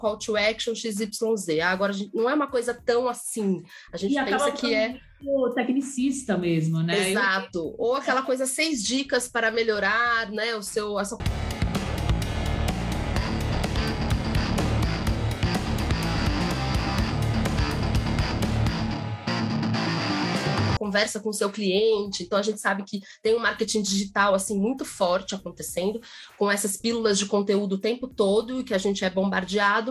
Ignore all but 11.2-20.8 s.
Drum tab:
RD |x-x-x-x-x-x-x-x-|x-x-x-x-x-x-x-x-|x-x-x-x-x-x-x-x-|x-x-x-x-x-x-x-x-|
SD |----o-------o---|----o-------o---|----o------oo---|----o-------o---|
T1 |----------------|----------------|----------------|----------------|
T2 |----------------|----------------|----------------|----------------|
FT |----------------|----------------|----------------|----------------|
BD |o--o---o--------|o----o--o-o---o-|o--o---o--o---o-|o----o--o-o---o-|

RD |----------------|
SD |------------o---|
T1 |-------------o--|
T2 |--------------o-|
FT |---------------o|
BD |----------------|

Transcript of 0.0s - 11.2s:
call to action XYZ. Ah, agora não é uma coisa tão assim. A gente e pensa que é o tecnicista mesmo, né? Exato. Eu... Ou aquela coisa seis dicas para melhorar, né, o seu a sua